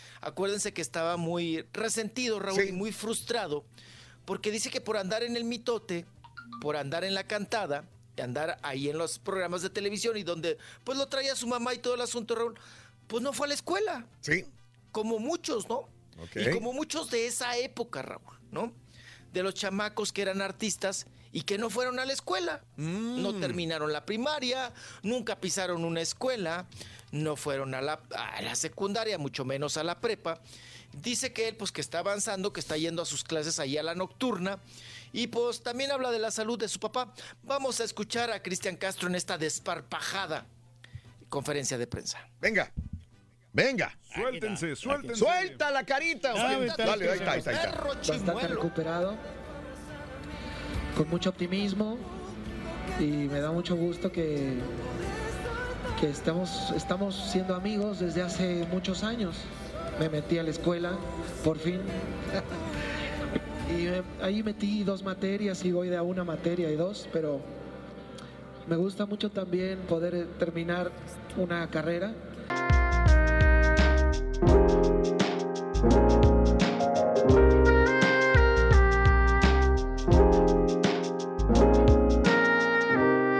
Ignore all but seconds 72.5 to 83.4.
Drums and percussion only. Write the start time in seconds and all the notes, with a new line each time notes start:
72.56 shaker
72.70 kick, shaker
72.92 shaker
73.06 kick, closed hi-hat, shaker
73.27 shaker
73.41 kick, shaker
73.63 shaker
73.77 snare, closed hi-hat, shaker
73.97 shaker
74.13 shaker
74.33 shaker
74.47 kick, closed hi-hat, shaker
74.68 shaker
74.83 shaker
75.04 shaker
75.19 snare, closed hi-hat, shaker
75.39 shaker
75.55 shaker
75.74 shaker
75.91 closed hi-hat, shaker
76.09 shaker
76.23 kick, shaker
76.46 shaker
76.60 snare, closed hi-hat, shaker
76.80 shaker
76.95 shaker
77.16 shaker
77.29 kick, closed hi-hat, shaker
77.50 shaker
77.65 shaker
77.86 shaker
78.01 snare, closed hi-hat, shaker
78.21 shaker
78.35 kick, shaker
78.56 shaker
78.71 kick, closed hi-hat, shaker
78.91 shaker
79.05 kick, shaker
79.28 shaker
79.42 snare, closed hi-hat, shaker
79.62 shaker
79.77 shaker
79.98 shaker
80.12 kick, closed hi-hat, shaker
80.32 shaker
80.48 shaker
80.68 shaker
80.83 snare, closed hi-hat, shaker
81.03 shaker
81.19 shaker
81.39 shaker
81.55 closed hi-hat, shaker
81.74 shaker
81.88 kick, shaker
82.10 shaker
82.25 snare, closed hi-hat, shaker
82.44 shaker
82.60 shaker
82.80 shaker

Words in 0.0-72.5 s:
acuérdense que estaba muy resentido, Raúl, y muy frustrado, porque dice que por andar en el mitote, por andar en la cantada, andar ahí en los programas de televisión y donde pues lo traía su mamá y todo el asunto, Raúl, pues no fue a la escuela. Sí. Como muchos, ¿no? Y como muchos de esa época, Raúl, ¿no? De los chamacos que eran artistas y que no fueron a la escuela. No terminaron la primaria, nunca pisaron una escuela, no fueron a la, a la secundaria, mucho menos a la prepa. Dice que él, pues que está avanzando, que está yendo a sus clases ahí a la nocturna. Y pues también habla de la salud de su papá. Vamos a escuchar a Cristian Castro en esta desparpajada conferencia de prensa. Venga. Venga. Suéltense, suéltense. Suelta la carita. Dale, Dale, dale, ahí está, ahí está. Ahí está. bastante recuperado, con mucho optimismo y me da mucho gusto que, que estamos, estamos siendo amigos desde hace muchos años. Me metí a la escuela, por fin. Y me- ahí metí dos materias y voy de a una materia y dos, pero me gusta mucho también poder eh, terminar una carrera